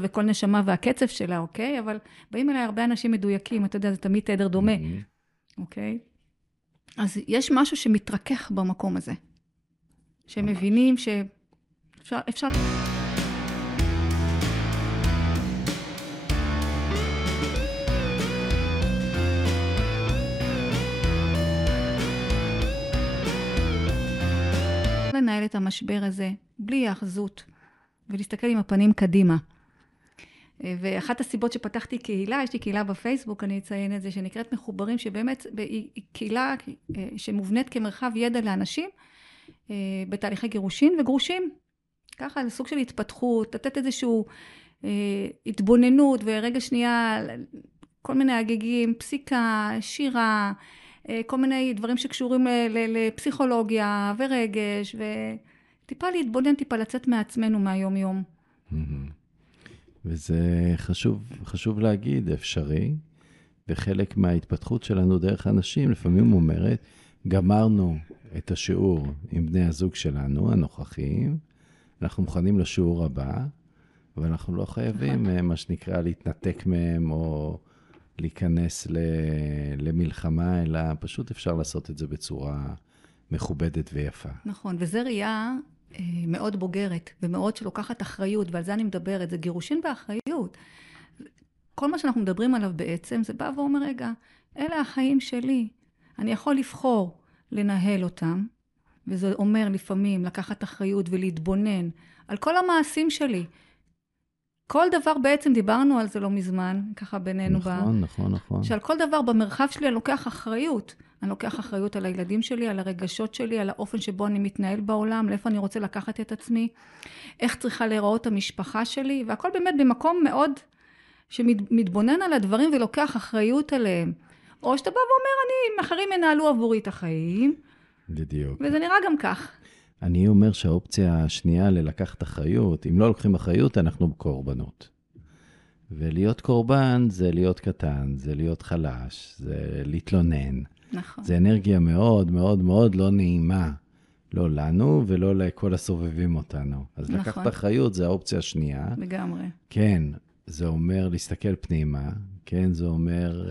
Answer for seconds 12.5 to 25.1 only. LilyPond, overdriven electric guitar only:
\new Staff \with { instrumentName = "Overdriven electric guitar" } { \clef bass \time 4/4 \key b \minor \tempo 4 = 95 <b, fis b>2 <e b e'>4 <a, e a>4 | <e b e'>8 <b, fis>8 r4 <d a d'>2 | r8 <b, fis b>4 <e b e'>8 <b, fis>8 <f c' f'>4 <a e' a'>8 | <b, fis>8 <b, fis b>8 <b, fis>8 <e b e'>4 <b, fis b>4 <a, e a>8 |
r8 <b, fis b>4 <e b e'>8 <b, fis>8 <f c' f'>4 <a e' a'>8 | }